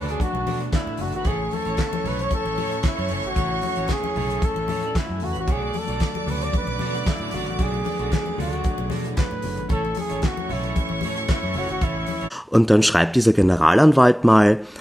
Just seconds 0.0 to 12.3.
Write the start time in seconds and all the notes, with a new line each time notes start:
Already playing: D2 A3 B3 D4 F#4 A4 B4 C#5 D5 A5
0.09 F#4 G#4 A4 D5, closed hi-hat
0.18 A3 B3 D4 F#4 B4, kick, closed hi-hat, muted conga, high conga
0.23 F#4
0.34 B1, muted clean electric guitar stroke, muted conga
0.46 B2 F#4 A4 D5, open hi-hat, high conga
0.59 A3 B3 D4 F#4 B4, muted clean electric guitar stroke, closed hi-hat
0.72 D4 E4 D5, muted clean electric guitar stroke, kick, snare, clap, closed hi-hat, muted conga
0.82 E4 E5
0.86 A2 F#4 F#5, muted clean electric guitar stroke, muted conga
0.97 F#1 A3 B3 D4 F#4 G#4 B4 G#5, open hi-hat, low conga
1.01 F#4
1.07 A4 A5
1.12 G#1 F#4 B5, muted clean electric guitar stroke, closed hi-hat
1.17 B4
1.25 A1 E3 A3 C#4 E4 G#4 A4 C#5 C#6, kick, closed hi-hat, low conga
1.40 muted clean electric guitar stroke
1.51 A4, muted clean electric guitar stroke, open hi-hat, high conga
1.64 A1 A3 C#4 E4 A4 C#5, closed hi-hat
1.77 muted clean electric guitar stroke, kick, snare, clap, closed hi-hat
1.92 muted clean electric guitar stroke, muted conga, high conga
2.03 B1 A3 C#4 E4 A4 C#5, open hi-hat, low conga
2.08 B4
2.18 E4 A4 C#5, closed hi-hat
2.29 A3 C#4 E4, kick, closed hi-hat, muted conga, high conga
2.35 A4
2.45 A1, muted clean electric guitar stroke, muted conga
2.57 A2 E4 A4 C#5, open hi-hat, high conga
2.69 A3 C#4 E4, muted clean electric guitar stroke, closed hi-hat
2.83 muted clean electric guitar stroke, kick, snare, clap, closed hi-hat, muted conga
2.87 E4
2.97 F#2 E4 A4 C#5, muted conga
3.08 F#1 A3 C#4 E4 A4 C#5, open hi-hat, low conga
3.23 G#1 F#4, muted clean electric guitar stroke, closed hi-hat
3.35 A1 A3 C#4 E4 A4 C#5, kick, closed hi-hat, muted conga, low conga
3.50 muted clean electric guitar stroke
3.61 muted clean electric guitar stroke, open hi-hat, high conga
3.76 A1 A3 C#4 E4 A4 C#5, closed hi-hat
3.88 muted clean electric guitar stroke, kick, snare, clap, closed hi-hat, muted conga
3.93 G#4
4.04 muted clean electric guitar stroke, high conga
4.16 B1 A3 C#4 E4 A4 C#5, open hi-hat, low conga
4.30 E4 A4 C#5, closed hi-hat
4.41 A3 C#4 E4 A4, kick, closed hi-hat, high conga
4.56 A1, muted clean electric guitar stroke, muted conga
4.68 A2 E4 A4 C#5, open hi-hat, high conga
4.81 A3 C#4 F#4, muted clean electric guitar stroke, closed hi-hat
4.85 D4 D5
4.94 E4 E5, muted clean electric guitar stroke, kick, snare, clap, closed hi-hat
4.98 E4
5.03 F#4 F#5
5.09 F#2 G#4 G#5, muted clean electric guitar stroke
5.19 E2 A3 C#4 E4 A4 A5, open hi-hat, low conga
5.24 F#4
5.31 B4 B5
5.35 A1, muted clean electric guitar stroke, closed hi-hat
5.39 F#4 C#5 C#6
5.46 B1 D3 F#3 A3 B3 F#4 A4 D5 D6, kick, closed hi-hat, muted conga, low conga
5.51 G#4 D5
5.62 muted clean electric guitar stroke
5.73 muted clean electric guitar stroke, open hi-hat, high conga
5.78 A4
5.86 B1 D3 F#3 A3 B3 F#4, closed hi-hat
5.90 F#4 A4 D5
6.00 muted clean electric guitar stroke, kick, snare, clap, closed hi-hat
6.15 muted clean electric guitar stroke, high conga
6.26 D2 D3 F#3 A3 B3 C#4 F#4 A4 D5, open hi-hat, low conga
6.31 B4
6.41 F#4 A4 D5, closed hi-hat
6.52 D3 F#3 A3 B3 F#4, kick, closed hi-hat, muted conga, high conga
6.57 B4
6.67 B1, muted clean electric guitar stroke, muted conga
6.79 B2 F#4 A4 D5, open hi-hat, high conga
6.93 D3 F#3 A3 B3 F#4, muted clean electric guitar stroke, closed hi-hat
7.06 E4, muted clean electric guitar stroke, kick, snare, clap, closed hi-hat, muted conga
7.20 A2 F#4 A4 D5
7.31 G#1 D3 F#3 A3 B3 F#4 A4 D5, open hi-hat, low conga
7.46 A1 F#4, muted clean electric guitar stroke, closed hi-hat
7.59 B1 D3 F#3 A3 B3 F#4 G#4 A4 D5, kick, closed hi-hat, muted conga, low conga
7.73 muted clean electric guitar stroke, muted conga
7.85 muted clean electric guitar stroke, open hi-hat, high conga
7.99 B1 D3 F#3 A3 B3 F#4 A4 D5, closed hi-hat
8.12 G#4, muted clean electric guitar stroke, kick, snare, clap, closed hi-hat, muted conga
8.26 muted clean electric guitar stroke, high conga
8.38 D2 D3 F#3 A3 B3 F#4 A4 D5, open hi-hat, low conga
8.53 F#4 A4 D5, closed hi-hat
8.63 D3 F#3 A3 B3 F#4, kick, closed hi-hat, high conga
8.78 B1, muted clean electric guitar stroke, muted conga
8.90 B2 F#4 A4 D5, open hi-hat, high conga
9.05 D3 F#3 A3 B3 E4, muted clean electric guitar stroke, closed hi-hat
9.16 B4, muted clean electric guitar stroke, kick, snare, clap, closed hi-hat, muted conga
9.31 A2, muted clean electric guitar stroke, muted conga
9.42 F#1 D3 F#3 A3 B3 F#4, open hi-hat, low conga
9.56 G#1, muted clean electric guitar stroke, closed hi-hat
9.68 A1 E3 A3 C#4 E4 A4 C#5 C#6, kick, closed hi-hat, muted conga, low conga
9.72 A4
9.83 muted clean electric guitar stroke, muted conga
9.95 muted clean electric guitar stroke, open hi-hat, high conga
10.00 G#4
10.09 A1 A3 C#4 E4 A4 C#5, closed hi-hat
10.22 muted clean electric guitar stroke, kick, snare, clap, closed hi-hat
10.26 F#4
10.37 muted clean electric guitar stroke, muted conga, high conga
10.47 B1 A3 C#4 E4 A4 C#5, open hi-hat, low conga
10.52 E4
10.64 E4 A4 C#5, closed hi-hat
10.74 A3 C#4 E4, kick, closed hi-hat, high conga
10.89 A1, muted clean electric guitar stroke, muted conga
11.01 A2 E4, open hi-hat, high conga
11.05 A4 C#5
11.16 A3 C#4 F#4, muted clean electric guitar stroke, closed hi-hat
11.28 E4, kick, snare, clap, closed hi-hat
11.43 F#2 E4 A4 C#5, muted conga
11.53 F#1 A3 C#4 E4 A4, open hi-hat, low conga
11.57 F#4 C#5
11.69 G#1 F#4, muted clean electric guitar stroke, closed hi-hat
11.81 A1 A3 C#4 E4 A4 C#5, kick, closed hi-hat, low conga
11.96 muted clean electric guitar stroke
12.06 muted clean electric guitar stroke, open hi-hat, high conga
12.21 A1 A3 C#4 E4 F#4 A4 C#5, closed hi-hat